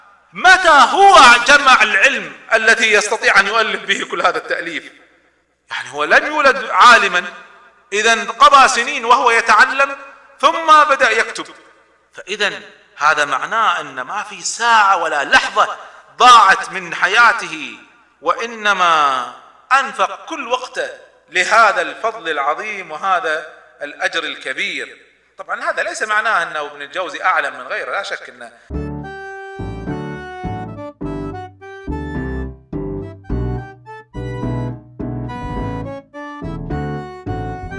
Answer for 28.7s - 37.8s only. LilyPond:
<<
  \new Staff \with { instrumentName = "Bandoneon" } { \time 4/4 \key g \major \tempo 4 = 106 << { a''8 g''4. fis''4~ fis''16. e''32 d''8 | e''8 fis''8 g''8 a''4 r4 e''16. g''32 | fis''8 g''8 a''8 b''4 r4 b'8~ | b'8 cis''8 d''8 e''8 fis''4 fis''8. g''16 | } \\ { a'8 g'4. fis'4. d'8 | e'8 fis'8 g'8 a'4 r4 e'8 | fis'8 g'8 a'8 b'4 r4 b8~ | b8 cis'8 d'8 e'8 fis'4 fis'8. g'16 | } >> }
  \new Staff \with { instrumentName = "Grand piano" } { \clef bass \time 4/4 \key g \major <d, d fis a d' a'>8 r4 <a,, a, fis a d' a'>8 <d, d fis a d' a'>8 r8 <a,, a, fis a d' a'>8 r8 | <g,, g, e b d' g'>8 r4 <d, d e b d' g'>8 <c, c e g c' g'>8 r8 <g,, g, e g c' g'>8 r8 | <b,, b, d g b g'>8 r4 <b,, b, d g b g'>8 <b,, b, d gis b e'>8 r8 <b,, b, d gis b e'>8 r32 fis,,32 g,,32 gis,,32 | <a,, a, cis e a e'>8 r4 <e,, e, cis e a e'>8 <d, d a c' fis'>8 r8 <a,, a, d a c' fis'>8 r32 e,32 f,32 r32 | }
  \new Staff \with { instrumentName = "Upright bass" } { \clef bass \time 4/4 \key g \major d,16. r4 r32 a,,16. r32 d,16. r8 r32 a,,16. r8 r32 | g,,16. r4 r32 d,16. r32 c,16. r8 r32 g,,16. r8 r32 | b,,16. r4 r32 b,,16. r32 b,,16. r8 r32 b,,16. r16 fis,,32 g,,32 gis,,32 | a,,16. r4 r32 e,,16. r32 d,16. r8 r32 a,,16. r16 e,,32 f,,32 r32 | }
>>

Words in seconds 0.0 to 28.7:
متى هو جمع العلم الذي يستطيع أن يؤلف به كل هذا التأليف؟ يعني هو لم يولد عالما. إذا قضى سنين وهو يتعلم ثم بدأ يكتب. فإذا هذا معناه أن ما في ساعة ولا لحظة ضاعت من حياته وإنما أنفق كل وقته لهذا الفضل العظيم وهذا الأجر الكبير. طبعا هذا ليس معناه أنه ابن الجوزي أعلم من غيره لا شك أن